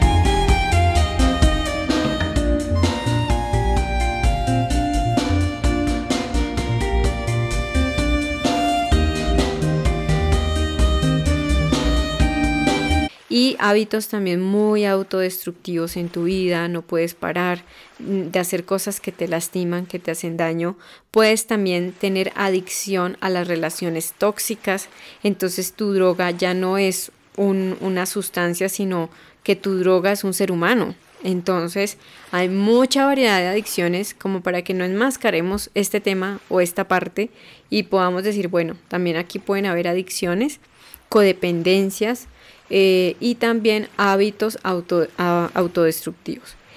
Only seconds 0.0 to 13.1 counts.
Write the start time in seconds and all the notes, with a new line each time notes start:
Already playing: F3 D#4 G#4
0.01 F1 F4 G#5, kick, closed hi-hat
0.13 F2
0.25 G4 G#5, kick, snare, closed hi-hat
0.37 F1
0.48 G5, kick, closed hi-hat
0.72 F2 F4 F5, closed hi-hat
0.95 D#2 D#5, closed hi-hat
1.18 A#1 C4 D#5, snare, closed hi-hat
1.42 F1 D#4, kick, closed hi-hat
1.65 D5, closed hi-hat
1.82 D5
1.89 D#4 D#5, snare
2.04 mid tom
2.20 floor tom
2.36 A#1 A#3 D4 F4 D5, kick, closed hi-hat
2.60 closed hi-hat
2.71 F2
2.76 C6
2.83 F4 A#5, snare, closed hi-hat
3.06 A#2 D4, snare, closed hi-hat
3.29 F4 G#5, kick, closed hi-hat
3.53 A#2 G4, kick, closed hi-hat
3.65 A#1
3.76 G5, kick, closed hi-hat
4.00 F4, closed hi-hat
4.23 G1 F5, kick, closed hi-hat
4.47 A#2 C4, closed hi-hat
4.70 A#1 D4 F5, closed hi-hat
4.93 G1, closed hi-hat
5.05 A#2
5.17 D4 D5, snare, closed hi-hat
5.29 F2
5.41 closed hi-hat
5.63 A#3 D4 F4 D5 F5, kick, closed hi-hat
5.87 kick, snare, closed hi-hat
6.10 F4, snare, closed hi-hat
6.34 A#1 D4 A#4, snare, closed hi-hat
6.57 A#1 F4 A#4, kick, snare, closed hi-hat
6.69 A#2
6.80 G4, kick, closed hi-hat
6.92 A#1
7.04 D5, kick, closed hi-hat
7.27 A#2 F4 D5, closed hi-hat
7.50 G1, closed hi-hat
7.74 D2 C4, closed hi-hat
7.98 A#1 D4, kick, closed hi-hat
8.21 closed hi-hat
8.44 D4 F5, snare, closed hi-hat
8.68 closed hi-hat
8.92 D#2 D#3 A#3 D#4 G4 D#5, kick, closed hi-hat
9.15 snare, closed hi-hat
9.27 A#1
9.38 G4, snare, closed hi-hat
9.62 D#3 D#4 C5, closed hi-hat
9.85 F4 D5, kick, closed hi-hat
10.09 D#3 G4, kick, snare, closed hi-hat
10.20 D#2
10.32 D#5, kick, snare, closed hi-hat
10.55 D#4, closed hi-hat
10.79 C2 D#5, kick, snare, closed hi-hat
11.02 D#3 C4, closed hi-hat
11.25 D#2 D4 D5, closed hi-hat
11.49 C2, closed hi-hat
11.60 D#3
11.72 D3 D#5, snare, closed hi-hat
11.84 A#1
11.96 closed hi-hat
12.20 D#3 A#3 D4 D#4 G5, kick, closed hi-hat
12.43 kick, closed hi-hat
12.67 G4, snare, closed hi-hat
12.90 D#2 D#4, closed hi-hat